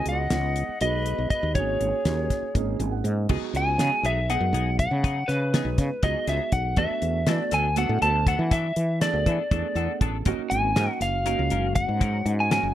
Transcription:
Already playing: grand piano G#3 B3 D#4 F#4
0.06 fretless electric bass C#2, lead electric guitar F#5, closed hi-hat
0.10 flute D#5
0.30 fretless electric bass C#2, grand piano G#3 B3 D#4 G#4, snare, closed hi-hat
0.56 closed hi-hat
0.69 muted fretless electric bass stroke
0.81 fretless electric bass B1, grand piano G#3 B3 D#4 F#4, flute B4, lead electric guitar D#5, closed hi-hat
1.06 closed hi-hat
1.18 fretless electric bass B1
1.30 flute B4, lead electric guitar D#5, muted fretless electric bass stroke, kick, closed hi-hat
1.43 fretless electric bass D#2
1.55 fretless electric bass G#1, grand piano A#3 C#4 D#4 F#4, flute G#4, lead electric guitar C#5, kick, closed hi-hat
1.81 fretless electric bass G#1, closed hi-hat
2.04 fretless electric bass D#2, grand piano A#3 C#4 D#4 F#4, snare, closed hi-hat
2.30 kick, snare, closed hi-hat
2.42 muted fretless electric bass stroke
2.54 fretless electric bass G#1, grand piano A#3 C#4 D#4 G#4, kick, closed hi-hat
2.79 fretless electric bass G#1, grand piano G#5, closed hi-hat
2.92 grand piano F#5
3.04 fretless electric bass G#2, grand piano D#5, closed hi-hat
3.29 fretless electric bass C#2, clean electric guitar F#3 B3 D#4 G#4, grand piano G#3 B3 D#4 F#4, kick, crash
3.42 muted fretless electric bass stroke
3.54 fretless electric bass C#2, lead electric guitar G#5, closed hi-hat
3.78 fretless electric bass C#3, clean electric guitar F#3 B3 D#4 G#4, grand piano G#3 B3 D#4 F#4, snare, closed hi-hat
4.03 fretless electric bass B1, clean electric guitar B3 D#4 G#4, lead electric guitar E5, closed hi-hat
4.28 clean electric guitar F#3 B3 D#4 G#4, grand piano G#3 B3 D#4 G#4, lead electric guitar F#5, closed hi-hat
4.41 fretless electric bass F#2
4.53 fretless electric bass B1, clean electric guitar B3 D#4 G#4, closed hi-hat
4.79 lead electric guitar F#5, kick, closed hi-hat
4.91 fretless electric bass C#3
5.04 clean electric guitar F#3 B3 D#4 G#4, kick, closed hi-hat
5.28 fretless electric bass C#3, lead electric guitar B4, snare, closed hi-hat
5.52 clean electric guitar F#3 B3 D#4 G#4, grand piano G#3 B3 D#4 G#4, snare, closed hi-hat
5.65 fretless electric bass B1
5.78 fretless electric bass C#3, kick, snare, closed hi-hat
6.03 fretless electric bass C#2, clean electric guitar F#3 B3 D#4 G#4, grand piano G#3 B3 D#4 F#4, lead electric guitar D#5, kick, closed hi-hat
6.27 fretless electric bass C#2, clean electric guitar B3 D#4 G#4, lead electric guitar E5, snare, closed hi-hat
6.52 fretless electric bass B1, lead electric guitar F#5, kick, closed hi-hat
6.76 fretless electric bass E2, clean electric guitar F#3 B3 D4 A4, grand piano A3 B3 D4 F#4, lead electric guitar E5, kick, closed hi-hat
6.91 muted fretless electric bass stroke
7.02 fretless electric bass E2, closed hi-hat
7.27 fretless electric bass E3, clean electric guitar F#3 B3 D4 A4, grand piano A3 B3 D4 F#4, snare, closed hi-hat
7.35 lead electric guitar D5
7.51 fretless electric bass D2, clean electric guitar B3 D4 A4, lead electric guitar G#5, snare, closed hi-hat
7.76 clean electric guitar F#3 B3 D4 A4, grand piano A3 B3 D4 F#4, lead electric guitar F#5, closed hi-hat
7.89 fretless electric bass A2
8.02 fretless electric bass D2, clean electric guitar B3 D4 A4, lead electric guitar A5, closed hi-hat
8.27 clean electric guitar F#3 B3 D4 A4, lead electric guitar F#5, kick, closed hi-hat
8.39 fretless electric bass E3
8.51 clean electric guitar F#3 B3 D4 A4, lead electric guitar E5, kick, closed hi-hat
8.76 fretless electric bass E3, closed hi-hat
9.01 clean electric guitar F#3 B3 D4 A4, grand piano A3 B3 D4 G#4, lead electric guitar D5, snare, closed hi-hat
9.14 fretless electric bass D2
9.26 fretless electric bass E3, clean electric guitar B3 D4 A4, kick, closed hi-hat
9.51 fretless electric bass E2, clean electric guitar F#3 B3 D4 A4, grand piano A3 B3 D4 G#4, kick, closed hi-hat
9.75 fretless electric bass E2, clean electric guitar B3 D4 A4, grand piano F#5, closed hi-hat
10.01 fretless electric bass A1, clean electric guitar F#3 B3 D4 A4, grand piano A5, kick, closed hi-hat
10.25 fretless electric bass G#1, clean electric guitar F#3 C#4 D#4 A#4, ambient pad G#3 C#4 F#4, grand piano A#3 C#4 D#4 F#4, kick, closed hi-hat
10.39 muted fretless electric bass stroke
10.50 fretless electric bass G#1, lead electric guitar G#5, closed hi-hat
10.75 fretless electric bass G#2, clean electric guitar F#3 C#4 D#4 A#4, grand piano A#3 C#4 D#4 F#4, snare, closed hi-hat
11.01 fretless electric bass F#1, lead electric guitar F5, snare, closed hi-hat
11.25 clean electric guitar F#3 C#4 D#4 A#4, grand piano A#3 C#4 D#4 F#4, closed hi-hat
11.39 fretless electric bass C#2
11.50 fretless electric bass F#1, clean electric guitar C#4 D#4 A#4, closed hi-hat
11.75 lead electric guitar F#5, kick, closed hi-hat
11.89 fretless electric bass G#2
12.01 clean electric guitar F#3 C#4 D#4 A#4, kick, closed hi-hat
12.26 fretless electric bass G#2, closed hi-hat
12.40 lead electric guitar G#5
12.51 clean electric guitar F#3 C#4 D#4 A#4, grand piano A#3 C#4 D#4 F#4, lead electric guitar G#5, snare, closed hi-hat
12.63 fretless electric bass F#1

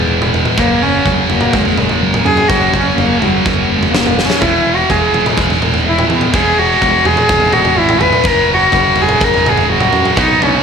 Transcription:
Already playing: distorted electric guitar E2 B2 E3, clean electric guitar G#3 B3 E4
0.09 picked electric bass E1, clean electric guitar E3
0.22 mid tom
0.34 clean electric guitar B3, floor tom
0.45 mid tom
0.57 picked electric bass F#1, distorted electric guitar F#2 C#3 F#3, clean electric guitar F#2, cello A#3, kick, floor tom
0.82 picked electric bass F#1, cello C#4
1.05 picked electric bass F#1, cello F#3, clean electric guitar C#4, kick, floor tom
1.30 picked electric bass F#1, cello A#3, clean electric guitar F#4, floor tom
1.41 mid tom
1.53 picked electric bass F#1, cello G#3, clean electric guitar A#3, kick, floor tom
1.65 floor tom
1.77 picked electric bass F#1, clean electric guitar C#4, mid tom
1.89 floor tom
2.01 picked electric bass F#1, clean electric guitar F#3
2.14 mid tom
2.24 picked electric bass F#2, clean electric guitar C#4, cello G#4, floor tom
2.37 mid tom
2.48 picked electric bass F#1, distorted electric guitar F#2 C#3, clean electric guitar F#2, cello F#4, kick, floor tom
2.53 distorted electric guitar F#3
2.73 picked electric bass F#1, kick
2.79 cello C#4
2.94 picked electric bass F#1, cello A#3, clean electric guitar C#4, floor tom
3.21 picked electric bass F#1, clean electric guitar F#4, floor tom
3.27 cello F#3
3.45 picked electric bass F#1, clean electric guitar A#3, kick, floor tom
3.68 picked electric bass F#1, clean electric guitar C#4
3.76 cello G#3
3.83 floor tom
3.91 picked electric bass F#1, clean electric guitar F#3, cello A#3, snare
4.06 floor tom, mid tom
4.18 clean electric guitar C#4, snare
4.25 cello C#4
4.30 snare
4.40 picked electric bass E1, distorted electric guitar E2 B2 E3, cello E4, kick, floor tom
4.65 picked electric bass E1
4.75 cello F#4
4.90 picked electric bass E1, cello G#4, kick, floor tom
5.13 picked electric bass E1, floor tom
5.26 mid tom
5.37 picked electric bass E1, kick, floor tom
5.50 floor tom
5.61 picked electric bass E1, mid tom
5.74 floor tom
5.84 picked electric bass E1, cello E4
5.99 mid tom
6.09 picked electric bass E2, cello B3, floor tom
6.21 mid tom
6.33 picked electric bass E1, distorted electric guitar E2 B2, cello G#4, kick, floor tom
6.38 distorted electric guitar E3
6.57 picked electric bass E1, cello F#4
6.82 picked electric bass E1, kick, floor tom
7.04 picked electric bass E1, cello G#4, floor tom
7.17 mid tom
7.29 picked electric bass E1, kick, floor tom
7.40 floor tom
7.52 picked electric bass E1, cello F#4, mid tom
7.65 floor tom
7.77 picked electric bass G#1, cello E4
7.89 mid tom
8.01 cello B4, floor tom
8.12 mid tom
8.24 picked electric bass F#1, distorted electric guitar F#2 C#3, cello A#4, kick, floor tom
8.28 distorted electric guitar F#3
8.49 picked electric bass F#1
8.54 cello F#4
8.72 picked electric bass F#1, kick, floor tom
8.96 picked electric bass F#1, floor tom
9.02 cello G#4
9.09 mid tom
9.21 picked electric bass F#1, cello A#4, kick, floor tom
9.34 floor tom
9.44 picked electric bass F#1, mid tom
9.49 cello G#4
9.57 floor tom
9.68 picked electric bass F#1, cello F#4
9.80 mid tom
9.92 picked electric bass F#2, floor tom
10.05 mid tom
10.15 picked electric bass B1, distorted electric guitar B2 F#3, kick, high tom
10.19 distorted electric guitar B3, cello D#4
10.39 picked electric bass B1, high tom
10.44 cello C#4

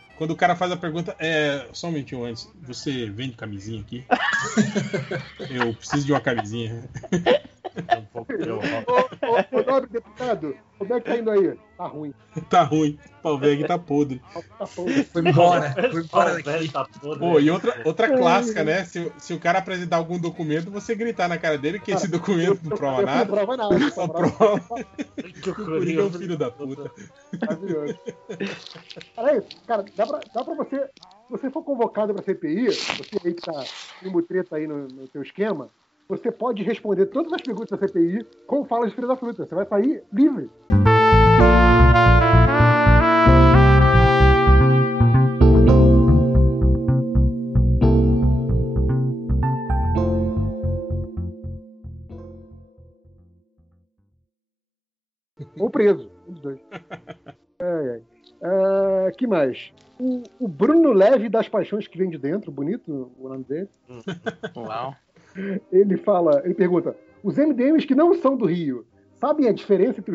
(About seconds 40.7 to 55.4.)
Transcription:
Already playing: fm electric piano A2 A3 E4 G4 C5
40.72 picked electric bass G2
40.86 picked electric bass A2, flugelhorn A4
41.12 picked electric bass A1
41.26 picked electric bass A1
41.38 picked electric bass A#1, fm electric piano A#2 A#3 F4 A4 D5, flugelhorn F4
41.79 picked electric bass C2
41.94 flugelhorn F4
42.06 picked electric bass A#1
42.21 flugelhorn E4
42.33 picked electric bass A#1
42.46 flugelhorn D4, muted picked electric bass stroke
42.60 picked electric bass A#2
42.87 picked electric bass A#1
43.01 flugelhorn E4
43.26 picked electric bass C2, fm electric piano C3 A#3 E4 G4 C5
43.54 picked electric bass C2, flugelhorn G4
43.81 flugelhorn G4
43.94 picked electric bass A#1
44.20 picked electric bass C2
44.47 picked electric bass C2
44.61 picked electric bass C3
45.01 picked electric bass A#2
45.14 picked electric bass C3
45.41 picked electric bass C2, fm electric piano A#3 E4 G4 A4
45.54 picked electric bass B1
45.67 picked electric bass C2, fm electric piano C3 A#3 E4 G4 C5
46.08 picked electric bass D2
46.35 picked electric bass C2
46.62 picked electric bass C2
46.75 muted picked electric bass stroke
46.88 picked electric bass C3
47.15 picked electric bass C2
47.55 picked electric bass B1
47.81 picked electric bass C2, fm electric piano C3 A#3 E4 G4 A4
48.22 picked electric bass C2
48.49 picked electric bass A#1
48.76 picked electric bass C2
48.89 picked electric bass C3
49.29 picked electric bass C2
49.43 picked electric bass C3, fm electric piano A5
49.70 picked electric bass C2, fm electric piano G5
49.83 picked electric bass E1
49.95 picked electric bass F1, fm electric piano A3 E4 F4 C5
50.37 picked electric bass G1
50.63 picked electric bass F1
50.90 picked electric bass F1
51.04 muted picked electric bass stroke
51.17 picked electric bass F2
51.44 picked electric bass F1
51.84 picked electric bass E1
52.09 picked electric bass F1, fm electric piano A3 E4 F4 B4
52.18 fm electric piano C5
52.51 picked electric bass F1
52.78 picked electric bass E1
53.05 picked electric bass F1
53.18 picked electric bass F2
53.58 picked electric bass E2
53.71 picked electric bass F2
53.98 picked electric bass G2
54.12 picked electric bass E1

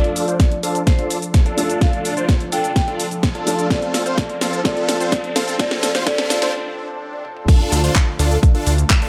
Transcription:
Already playing: felt piano F3 A3 D4 A4, analog synth pad F3 D4 A4, supersaw synth D4 F4 A4, vibraphone D5, riser
0.04 closed hi-hat
0.16 open hi-hat, shaker
0.28 supersaw synth D4 F4 C5, closed hi-hat, shaker
0.40 kick, snare, closed hi-hat, shaker
0.52 closed hi-hat
0.63 supersaw synth D4 F4 A4, vibraphone C5, open hi-hat, shaker
0.75 closed hi-hat, shaker
0.87 vibraphone C5, kick, snare, closed hi-hat, shaker
0.99 supersaw synth D4 F4 A4, vibraphone C5, closed hi-hat
1.10 open hi-hat, shaker
1.22 closed hi-hat, shaker
1.34 kick, snare, closed hi-hat, shaker
1.46 supersaw synth D4 F4 A4, closed hi-hat
1.57 felt piano F3 A3 D4 A4, open hi-hat, shaker
1.70 closed hi-hat, shaker
1.80 felt piano F3 A3 D4 A4, vibraphone F5, kick, snare, closed hi-hat, shaker
1.93 closed hi-hat
2.05 open hi-hat, shaker
2.17 supersaw synth D4 F4 C5, closed hi-hat, shaker
2.29 kick, snare, closed hi-hat, shaker
2.40 closed hi-hat
2.52 supersaw synth D4 F4 A4, vibraphone G5, open hi-hat, shaker
2.64 closed hi-hat, shaker
2.76 kick, snare, closed hi-hat, shaker
2.88 supersaw synth D4 F4 A4, closed hi-hat
3.00 open hi-hat, shaker
3.11 closed hi-hat, shaker
3.23 kick, snare, closed hi-hat, shaker
3.35 supersaw synth D4 F4 A4, closed hi-hat
3.46 felt piano F3 A3 D4 A4, open hi-hat, shaker
3.59 closed hi-hat, shaker
3.69 felt piano F3 A3 C4 A4, supersaw synth C4 F4, analog synth pad C4, vibraphone D5, kick, snare, closed hi-hat, shaker
3.82 closed hi-hat
3.94 snare, open hi-hat, shaker
4.06 supersaw synth C4 F4 C5, closed hi-hat, shaker
4.18 kick, snare, closed hi-hat, shaker
4.30 closed hi-hat
4.41 supersaw synth C4 F4 A4, vibraphone C5, snare, open hi-hat, shaker
4.53 closed hi-hat, shaker
4.64 felt piano F3 A3 C4 A4, supersaw synth C4 F4, vibraphone D5, kick, snare, closed hi-hat, shaker
4.77 closed hi-hat
4.89 snare, open hi-hat, shaker
5.00 supersaw synth C4 F4 C5, closed hi-hat, shaker
5.12 kick, snare, closed hi-hat, shaker
5.24 closed hi-hat
5.36 supersaw synth C4 F4 A4, vibraphone C5, snare, open hi-hat, shaker
5.48 closed hi-hat, shaker
5.58 felt piano F3 A3 C4 A4, supersaw synth C4 F4 A4, vibraphone D5, kick, snare, closed hi-hat, shaker
5.71 snare, closed hi-hat
5.83 snare, open hi-hat, shaker
5.95 supersaw synth C4 F4 C5, snare, closed hi-hat, shaker
6.05 felt piano F3 A3 C4 A4, supersaw synth C4 F4 A4, vibraphone D5, kick, snare, closed hi-hat, shaker
6.18 snare, closed hi-hat
6.30 snare, open hi-hat, shaker
6.42 supersaw synth C4 F4 C5, snare, closed hi-hat, shaker
6.54 swell
7.13 high tom
7.25 mid tom
7.37 mid tom
7.48 analog synth pad D3 A3 F4, supersaw synth D4 F4 A4, kick, closed hi-hat, crash, shaker
7.72 analog synth bass D2, open hi-hat, shaker
7.84 supersaw synth D4 F4 C5, closed hi-hat, shaker
7.95 kick, clap, closed hi-hat, shaker
8.19 analog synth bass D2, supersaw synth D4 F4 A4, open hi-hat, shaker
8.31 closed hi-hat, shaker
8.43 kick, closed hi-hat, shaker
8.55 supersaw synth D4 F4 A4, closed hi-hat
8.67 analog synth bass D2, open hi-hat, shaker
8.78 closed hi-hat, shaker
8.90 kick, clap, closed hi-hat, shaker
9.02 supersaw synth D4 F4 A4, closed hi-hat

